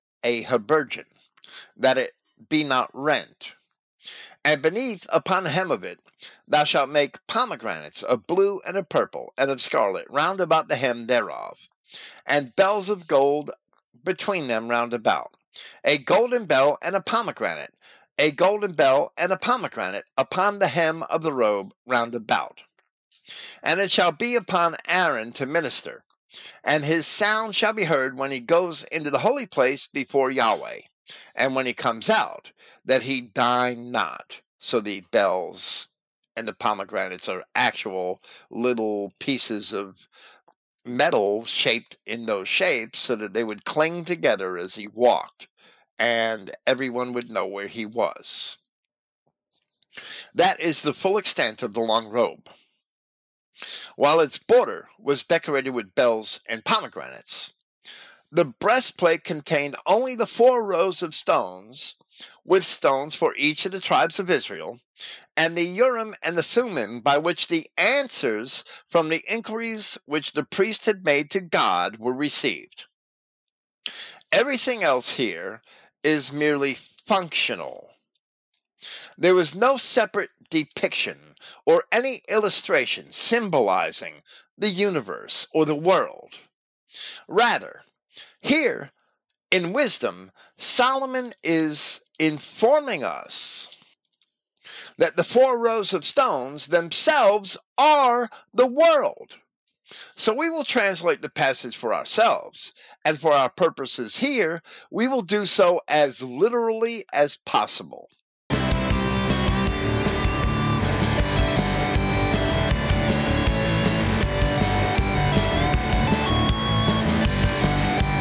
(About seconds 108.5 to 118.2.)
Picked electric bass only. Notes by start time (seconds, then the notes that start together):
108.51 C2
108.71 C2
108.91 C2
109.10 C2
109.29 C2
109.48 C2
109.67 D1
109.85 D1
110.04 D1
110.24 D1
110.44 D1
110.61 D1
110.80 F#1
110.99 D1
111.19 G1
111.57 G1
111.95 G1
112.14 G1
112.32 G1
112.51 E1
112.71 D1
112.90 F#1
113.08 D2
113.28 D1
113.46 A1
113.66 A1
113.85 A1
114.03 F#1
114.23 G1
114.60 G1
114.98 G1
115.16 G1
115.35 G1
115.54 E1
115.73 D1
115.93 F#1
116.11 D2
116.29 D1
116.49 A1
116.67 A1
116.86 A1
117.05 E2
117.25 G1
117.62 G1
118.00 G1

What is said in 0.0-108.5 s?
a habergeon, that it be not rent. And beneath, upon the hem of it, thou shalt make pomegranates of blue and of purple and of scarlet round about the hem thereof, and bells of gold between them round about, a golden bell and a pomegranate, a golden bell and a pomegranate upon the hem of the robe round about. And it shall be upon Aaron to minister, and his sound shall be heard when he goes into the holy place before Yahweh and when he comes out, that he die not. So the bells and the pomegranates are actual little pieces of metal shaped in those shapes so that they would cling together as he walked and everyone would know where he was. That is the full extent of the long robe. While its border was decorated with bells and pomegranates, the breastplate contained only the four rows of stones, with stones for each of the tribes of Israel, and the Urim and the Thummim by which the answers from the inquiries which the priest had made to God were received. Everything else here is merely functional. There was no separate depiction or any illustration symbolizing the universe or the world. Rather, here, in wisdom, Solomon is informing us that the four rows of stones themselves are the world. So we will translate the passage for ourselves, and for our purposes here, we will do so as literally as possible,